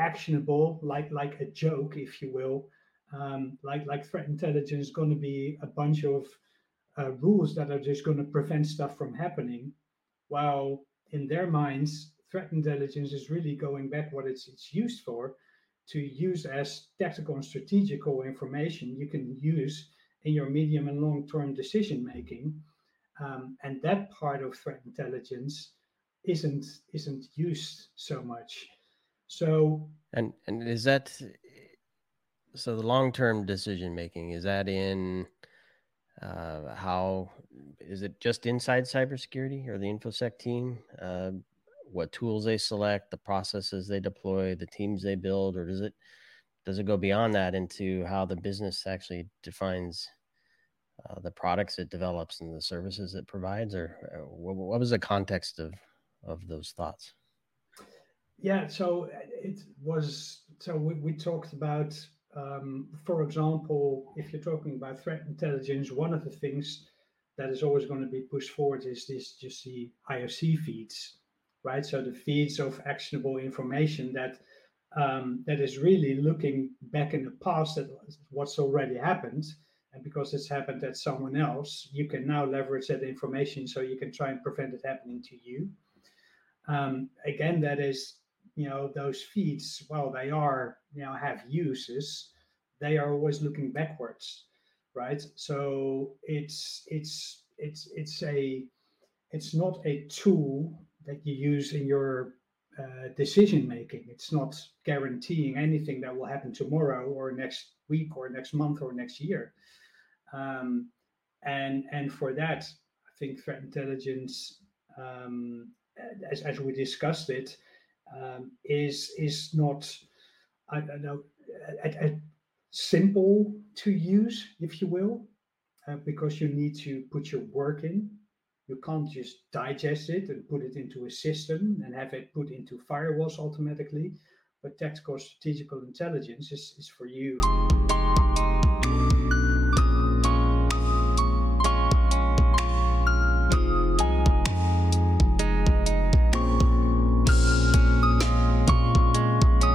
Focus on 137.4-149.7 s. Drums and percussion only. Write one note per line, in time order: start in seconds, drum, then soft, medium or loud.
137.43 closed hi-hat medium
137.70 kick medium
137.89 closed hi-hat medium
138.17 kick medium
138.36 closed hi-hat medium
138.63 kick medium
138.83 finger snap loud
138.83 closed hi-hat medium
139.10 kick loud
139.77 kick loud
139.77 closed hi-hat medium
140.24 closed hi-hat medium
140.70 finger snap loud
140.70 closed hi-hat medium
141.17 closed hi-hat medium
141.64 closed hi-hat medium
141.91 kick medium
142.11 closed hi-hat medium
142.38 kick medium
142.58 finger snap loud
142.58 closed hi-hat medium
143.52 kick loud
143.52 closed hi-hat medium
143.99 closed hi-hat medium
144.26 kick medium
144.45 finger snap loud
144.45 closed hi-hat medium
144.92 closed hi-hat medium
145.20 kick medium
145.39 closed hi-hat medium
145.67 kick medium
145.86 closed hi-hat medium
146.13 kick medium
146.33 finger snap loud
146.33 closed hi-hat medium
146.60 kick loud
147.27 kick loud
147.27 closed hi-hat medium
147.27 crash loud
147.74 kick loud
147.74 closed hi-hat medium
148.20 snare loud
148.20 closed hi-hat medium
148.68 kick loud
148.68 closed hi-hat medium
148.95 kick medium
149.14 closed hi-hat medium
149.42 kick loud
149.61 closed hi-hat medium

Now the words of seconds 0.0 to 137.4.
actionable, like like a joke, if you will. Um, like like threat intelligence is going to be a bunch of uh, rules that are just going to prevent stuff from happening. While in their minds, threat intelligence is really going back what it's it's used for, to use as tactical and strategical information you can use in your medium and long term decision making. Um, and that part of threat intelligence isn't isn't used so much. So and and is that so the long term decision making is that in uh, how is it just inside cybersecurity or the infosec team? Uh, what tools they select, the processes they deploy, the teams they build, or does it does it go beyond that into how the business actually defines uh, the products it develops and the services it provides, or, or what, what was the context of of those thoughts? Yeah, so it was. So we, we talked about, um, for example, if you're talking about threat intelligence, one of the things that is always going to be pushed forward is this just the IOC feeds, right? So the feeds of actionable information that um, that is really looking back in the past at what's already happened. And because it's happened at someone else, you can now leverage that information so you can try and prevent it happening to you. Um, again, that is, you know, those feeds, well, they are, you know, have uses. They are always looking backwards, right? So it's it's it's it's a it's not a tool that you use in your uh, decision making. It's not guaranteeing anything that will happen tomorrow or next week or next month or next year. Um, and and for that, I think threat intelligence, um, as, as we discussed it, um, is is not I don't know a, a simple to use, if you will, uh, because you need to put your work in you can't just digest it and put it into a system and have it put into firewalls automatically. But tactical strategical intelligence is, is for you,